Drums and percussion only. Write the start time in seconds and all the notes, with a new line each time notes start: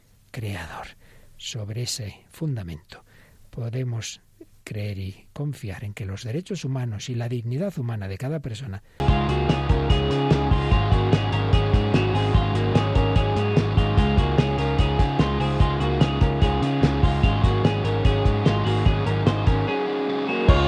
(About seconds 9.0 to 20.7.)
9.09 kick, closed hi-hat
9.29 closed hi-hat
9.50 snare, closed hi-hat
9.69 kick, closed hi-hat
9.90 kick, closed hi-hat
10.10 snare, closed hi-hat
10.31 snare, closed hi-hat
10.51 kick, open hi-hat
10.72 kick, closed hi-hat
10.92 kick, closed hi-hat
11.13 snare, closed hi-hat
11.32 closed hi-hat
11.53 kick, closed hi-hat
11.74 kick, closed hi-hat
11.94 snare, closed hi-hat
12.15 open hi-hat
12.35 kick, closed hi-hat
12.55 closed hi-hat
12.75 snare, closed hi-hat
12.95 kick, closed hi-hat
13.16 kick, closed hi-hat
13.36 snare, closed hi-hat
13.56 snare, closed hi-hat
13.77 kick, closed hi-hat
13.97 kick, closed hi-hat
14.17 kick, closed hi-hat
14.38 snare, closed hi-hat
14.58 closed hi-hat
14.78 kick, closed hi-hat
14.99 kick, snare, closed hi-hat
15.19 snare, closed hi-hat
15.41 open hi-hat
15.60 kick, closed hi-hat
15.81 closed hi-hat
16.01 snare, closed hi-hat
16.21 kick, closed hi-hat
16.42 kick, closed hi-hat
16.62 snare, closed hi-hat
16.83 snare, closed hi-hat
17.03 kick, open hi-hat
17.23 kick, closed hi-hat
17.44 kick, closed hi-hat
17.65 snare, closed hi-hat
17.85 closed hi-hat
18.05 kick, closed hi-hat
18.25 kick, closed hi-hat
18.46 snare, closed hi-hat
18.67 open hi-hat
18.86 kick, closed hi-hat
19.06 closed hi-hat
19.27 snare, closed hi-hat
19.47 kick, closed hi-hat
20.49 kick, crash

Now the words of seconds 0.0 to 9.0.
creador. Sobre ese fundamento podemos creer y confiar en que los derechos humanos y la dignidad humana de cada persona